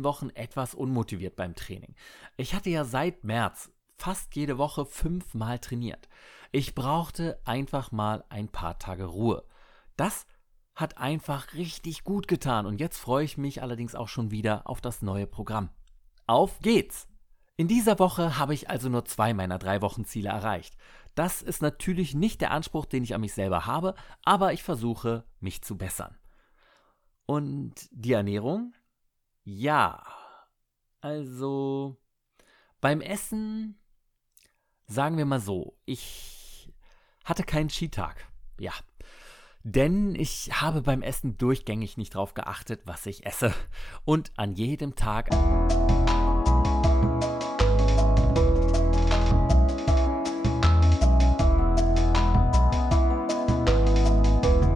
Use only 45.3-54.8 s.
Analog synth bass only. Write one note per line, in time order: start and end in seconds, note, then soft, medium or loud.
45.32 46.40 E1 medium
46.46 46.61 B1 medium
47.60 48.30 G#1 loud
48.36 49.44 E1 loud
49.50 49.65 B1 medium
50.63 50.94 E2 loud
51.01 51.32 B1 loud
51.39 52.47 E1 loud
52.53 52.69 B1 medium
53.67 54.37 G#1 loud
54.43 54.75 E1 medium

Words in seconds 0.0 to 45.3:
Wochen etwas unmotiviert beim Training. Ich hatte ja seit März fast jede Woche fünfmal trainiert. Ich brauchte einfach mal ein paar Tage Ruhe. Das hat einfach richtig gut getan und jetzt freue ich mich allerdings auch schon wieder auf das neue Programm. Auf geht's! In dieser Woche habe ich also nur zwei meiner drei Wochenziele erreicht. Das ist natürlich nicht der Anspruch, den ich an mich selber habe, aber ich versuche, mich zu bessern. Und die Ernährung? Ja. Also beim Essen sagen wir mal so, ich hatte keinen Skitag. Ja. Denn ich habe beim Essen durchgängig nicht darauf geachtet, was ich esse. Und an jedem Tag